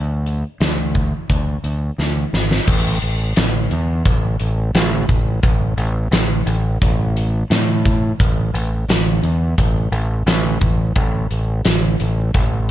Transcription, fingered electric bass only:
Already playing: D2
0.60 D2
1.30 D2
1.64 D2
1.98 D2
2.33 G#1
2.68 A1
3.02 A1
3.37 A1
3.71 E2
4.05 A1
4.40 A1
4.75 A1
5.09 A1
5.43 A1
5.77 A1
6.11 A1
6.46 A1
6.82 A1
7.50 A2
8.20 A1
8.54 A1
8.88 A1
9.23 E2
9.58 A1
9.92 A1
10.26 A1
10.62 A1
10.96 A1
11.31 A1
11.65 A1
12.00 A1
12.34 A1

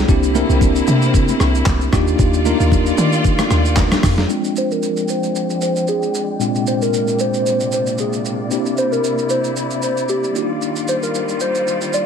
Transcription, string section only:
Already playing: D3
0.09 A#3 C4 E4
1.93 D#3 G3 F4 D5
4.29 F3 G#3 D5 G5
6.40 C3 A#3
8.51 E4
10.35 D#3 G3 F4

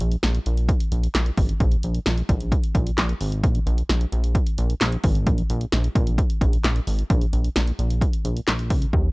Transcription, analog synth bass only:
0.00 A#1
0.23 A#1
0.46 A#1
0.92 A#1
1.15 A#1
1.38 G#1
1.60 A#1
1.83 A#1
2.06 A#1
2.29 A#1
2.75 A#1
2.98 A#1
3.21 G#1
3.44 A#1
3.66 A#1
3.89 A#1
4.12 A#1
4.58 A#1
4.81 A#1
5.04 G#1
5.27 A#1
5.50 A#1
5.73 A#1
5.95 A#1
6.41 A#1
6.64 A#1
6.87 G#1
7.10 A#1
7.33 A#1
7.56 A#1
7.79 A#1
8.25 A#1
8.48 A#1
8.70 C#2
8.93 D#2

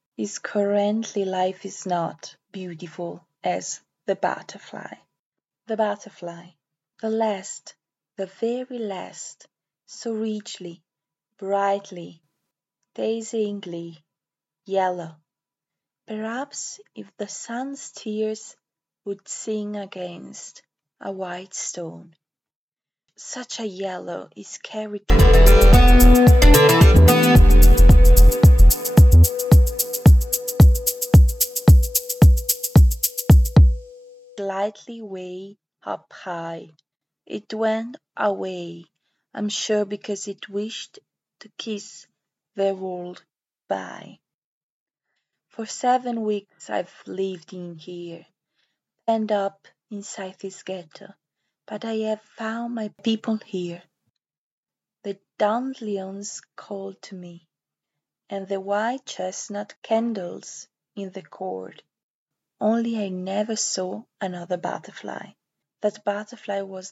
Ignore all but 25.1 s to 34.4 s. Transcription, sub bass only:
25.19 E1
25.61 E1
26.01 E1
26.42 E1
26.96 E2
27.35 E1
27.78 E1
28.16 E1
28.58 E1
29.12 E2

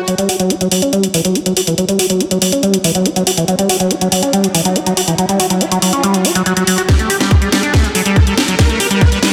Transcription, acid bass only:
0.08 F#3
0.18 G3
0.29 F#4
0.40 F#3
0.50 F#4
0.61 F#3
0.72 F#3
0.82 C#4
0.93 G3
1.03 F#3
1.14 E3
1.25 F#3
1.35 F#4
1.46 F#3
1.57 F#4
1.67 E3
1.78 F#3
1.89 G3
1.99 F#4
2.10 F#3
2.21 F#4
2.31 F#3
2.42 F#3
2.52 C#4
2.63 G3
2.74 F#3
2.84 E3
2.95 F#3
3.06 F#4
3.16 F#3
3.27 F#4
3.38 E3
3.48 F#3
3.59 G3
3.69 F#4
3.80 F#3
3.91 F#4
4.01 F#3
4.12 F#3
4.23 C#4
4.33 G3
4.44 F#3
4.55 E3
4.65 F#3
4.76 F#4
4.86 F#3
4.97 F#4
5.08 E3
5.18 F#3
5.29 G3
5.40 F#4
5.50 F#3
5.61 F#4
5.72 F#3
5.82 F#3
5.93 C#4
6.03 G3
6.14 F#3
6.25 F#4
6.35 F#3
6.46 F#3
6.57 F#3
6.67 F#3
6.78 F#4
6.89 G3
6.99 A3
7.10 G4
7.20 G3
7.31 G4
7.42 G3
7.52 G3
7.63 D4
7.74 A3
7.84 G3
7.95 F#3
8.06 G3
8.16 G4
8.27 G3
8.38 G4
8.48 F#3
8.59 G3
8.69 A3
8.80 G4
8.91 G3
9.01 G4
9.12 G3
9.23 G3

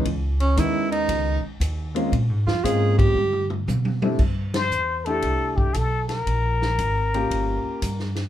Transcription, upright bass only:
0.05 C#2
0.57 D#2
1.08 C#2
1.43 muted upright bass stroke
1.60 D#2
2.12 A#2
2.30 G#2
2.46 F2
2.64 G#2
3.14 G2
3.68 B2
4.19 G2
4.71 E2
5.23 C2
5.75 B1
6.27 A#1
6.79 G#1
7.31 G1
7.64 muted upright bass stroke
7.82 G2

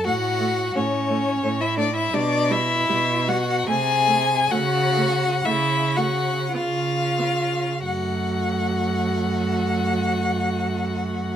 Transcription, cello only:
0.05 A2
0.75 A2
1.44 A2
2.13 B2
2.89 B2
3.68 C3
4.51 C#3
5.44 C#3
6.53 C#3
7.84 F#2

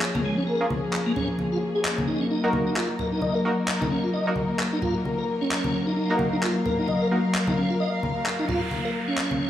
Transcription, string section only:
Already playing: F3 A#3 C#4 G#4
2.31 F#3 D#4 A#4
5.97 F5

